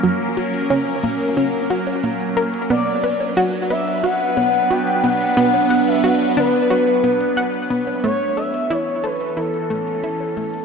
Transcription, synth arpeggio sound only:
\new Staff \with { instrumentName = "Synth arpeggio sound" } { \time 4/4 \key b \minor \tempo 4 = 90 fis8 fis'8 cis'8 ais8 cis'8 fis'8 ais8 ais'8 | b8 b'8 fis'8 b'8 fis'8 b8 fis'8 b8 | b8 fis''8 fis'8 d'8 fis'8 b8 fis''8 b8 | a8 a'8 e'8 a'8 e'8 a8 e'8 a8 | }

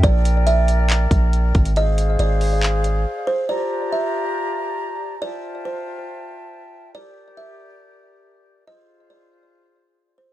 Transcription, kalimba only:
\new Staff \with { instrumentName = "Kalimba" } { \time 4/4 \key bes \lydian \tempo 4 = 139 d''4 e''2. | ees''4 d''4 r4. c''8 | d''4 e''2. | d''4 c''4 r2 |
d''4 e''2. | ees''4 d''4 r4. c''8 | }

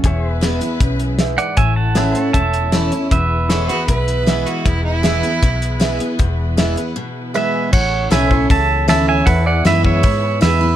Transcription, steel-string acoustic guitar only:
\new Staff \with { instrumentName = "Steel-string acoustic guitar" } { \time 4/4 \key a \major \tempo 4 = 156 << { r4 <e gis b e'>8 <b e'>8 r2 | r4 <e a cis' e'>8 <cis' e'>8 r4 <e a cis' e'>8 <cis' e'>8 | r4 <e gis b e'>8 <b e'>8 r4 <e gis b e'>4 | r4 <e gis b e'>8 <b e'>8 r4 <e gis b e'>8 <b e'>8 |
r4 <e gis b e'>8 <b e'>8 r4 <e gis b e'>4 | r4 <e a cis' e'>8 <cis' e'>8 r4 <e a cis' e'>4 | r4 <e gis b e'>4 r4 <e gis b e'>8 <b e'>8 | } \\ { e,2 fis,4 gis,4 | a,2 e,2 | e,2 b,2 | e,2 b,2 |
e,2 b,2 | a,2 e,2 | e,2 b,2 | } >> }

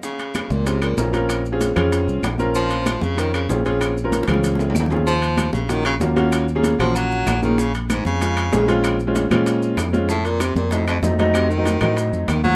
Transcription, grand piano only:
\new Staff \with { instrumentName = "Grand piano" } { \time 4/4 \key bes \minor \tempo 4 = 191 r2 <c' des' f' aes'>8. r16 <c' des' f' bes'>16 r16 <c' des' f' bes'>8~ | <c' des' f' bes'>8 r16 <c' des' f' aes'>8 r16 <c' des' f' aes'>4. r8 <c' des' f' bes'>8~ | <c' des' f' bes'>4 r4 <c' des' f' bes'>8. r16 <c' des' f' aes'>16 r16 <c' des' f' aes'>8~ | <c' des' f' aes'>8 r16 <c' des' f' bes'>8 r16 <c' des' f' aes'>4. r8 <c' des' f' aes'>8 |
r2 <bes des' f' ges'>8. r16 <bes des' f' ges'>16 r16 <bes des' f' ges'>8~ | <bes des' f' ges'>8 r16 <bes des' f' aes'>8 r16 <bes des' f' ges'>4. r8 <bes des' f' aes'>8 | r2 <aes c' des' f'>8. r16 <aes c' des' aes'>16 r16 <aes c' des' f'>8~ | <aes c' des' f'>8 r16 <aes c' des' f'>8 r16 <aes c' des' f'>4. r8 <aes c' des' f'>8 |
r2 <ges a c' ees'>8. r16 <ges a c' ees'>16 r16 <ges a c' ees'>8~ | <ges a c' ees'>8 r16 <ges a c' ees'>8 r16 <ges a c' ees'>4. r8 <ges a c' f'>8 | }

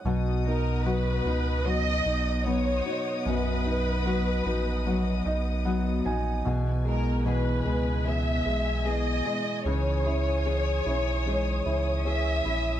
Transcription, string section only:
\new Staff \with { instrumentName = "String section" } { \time 4/4 \key b \major \tempo 4 = 75 << { <b dis'' dis'''>1~ | <b dis'' dis'''>1 | b1 | <cis'' dis'''>1 | } \\ { fis''1~ | fis''1 | gis''1~ | gis''1 | } >> }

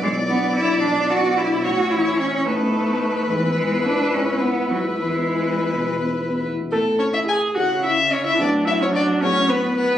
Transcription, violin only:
\new Staff \with { instrumentName = "Violin" } { \time 6/8 \key a \major \tempo 4. = 73 d''2. | cis''4. b'4.~ | b'2. | b'2~ b'8 r8 |
a'8 cis''16 e''16 gis''8 fis''8 e''8 cis''16 e''16 | d''8 e''16 cis''16 d''8 cis''8 b'8 b'8 | }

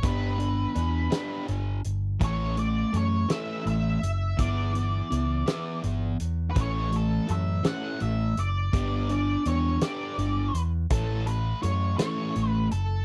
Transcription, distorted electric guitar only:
\new Staff \with { instrumentName = "Distorted electric guitar" } { \time 6/8 \key a \mixolydian \tempo 4. = 55 <b d' g'>8 <b d'>8 <b d'>8 <b d' g'>8 <b d'>8 r8 | <e a cis'>8 <e a>8 <e a>8 <e a cis'>8 <e a>8 r8 | <e b e'>8 <e b>8 <e b>8 <e b e'>8 <e b>8 r8 | <e a cis'>8 <e a>8 <e a>8 <e a cis'>8 <e a>8 r8 |
<b d' g'>8 <b d'>8 <b d'>8 <b d' g'>8 <b d'>8 r8 | <e a cis'>8 <e a>8 <e a>8 <e a cis'>8 <e a>8 r8 | }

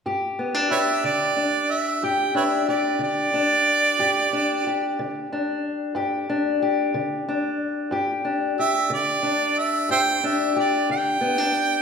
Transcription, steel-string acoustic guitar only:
\new Staff \with { instrumentName = "Steel-string acoustic guitar" } { \time 12/8 \key c \major \tempo 4. = 61 << { g'8 b16 d'16 g'4 d'4 g'8 d'8 g'4 d'4 | g'8 d'8 g'4 d'4 g'8 d'8 g'4 d'4 | g'8 d'8 g'4 d'4 g'8 d'8 g'4 b16 d'8. | } \\ { g,4 r8 d4 r8 g,4 r8 d4 r8 | g,4 r8 d4 r8 g,4 r8 d4 r8 | g,4 r8 d4 r8 g,4 r8 d4 r8 | } >> }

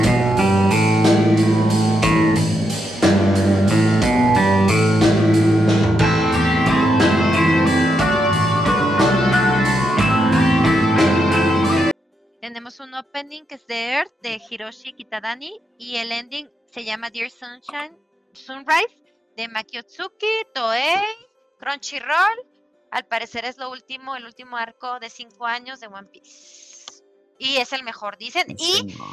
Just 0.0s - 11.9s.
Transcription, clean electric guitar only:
\new Staff \with { instrumentName = "Clean electric guitar" } { \time 6/8 \key a \dorian \tempo 4. = 60 b,8 g8 a,2 | a,8 a,8 r8 g,4 a,8 | b,8 g8 a,2 | <a, e a c' e'>4 <e a c' e'>8 <a, e a c' e'>8 <e a c' e'>4 |
<d a d' fis'>4 <d a d' fis'>8 <d a d' fis'>8 <d a d' fis'>4 | <a, e a c' e'>4 <e a c' e'>8 <a, e a c' e'>8 <e a c' e'>4 | }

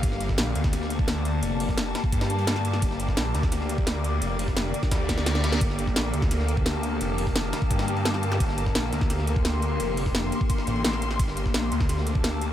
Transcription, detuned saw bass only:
\new Staff \with { instrumentName = "Detuned saw bass" } { \clef bass \time 4/4 \key g \minor \tempo 4 = 172 g,,4 bes,,8 d,2~ d,8 | f,,4. r8 g,2 | g,,4 bes,,8 d,2~ d,8 | f,,4. r8 d,2 |
g,,4 bes,,8 d,2~ d,8 | f,,4. r8 g,2 | g,,4 bes,,8 d,2~ d,8 | f,,4. r4 a,,8 a,,4 |
g,,4 bes,,8 d,2~ d,8 | }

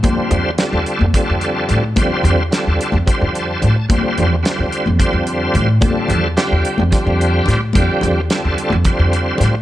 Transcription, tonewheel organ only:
\new Staff \with { instrumentName = "Tonewheel organ" } { \time 7/8 \key f \major \tempo 4 = 109 << { r2. r8 | r2 r8 a''4 | r2. r8 | r2. r8 |
r2. r8 | } \\ { <d g c' f' c''>4 <d g c' f' a'>4 <d g c' f' a'>4~ <d g c' f' a'>16 r16 | <d g c' f' c''>4 <d g c' f' a'>4 <d g c' f' c''>4~ <d g c' f' c''>16 r16 | <d g c' f' c''>4 <d g c' f' c''>4 <d g c' f' c''>4~ <d g c' f' c''>16 r16 | <d g c' f' a'>4 <d g c' f' g'>4 <d g c' f' g'>4~ <d g c' f' g'>16 r16 |
<d g c' f' g'>4 <d g c' f' a'>4 <d g c' f' c''>4~ <d g c' f' c''>16 r16 | } >> }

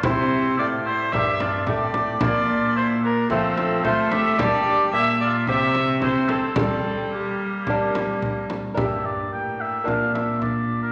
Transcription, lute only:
<<
  \new Staff \with { instrumentName = "Lute" } { \time 4/4 \key g \dorian \tempo 4 = 110 <c' e'>2 <d' bes'>2 | <bes d'>2 <a c' f'>2 | <bes d'>2 c'2 | r2 <bes d'>2 |
<d' g' bes'>2 <bes d' f'>2 | }
  \new Staff \with { instrumentName = "Lute" } { \clef bass \time 4/4 \key g \dorian c4 a,4 g,4 a,4 | bes,2 f4 a4 | g4 bes,4 c2 | g2.~ g8 r8 |
g,4 r4 bes,2 | }
>>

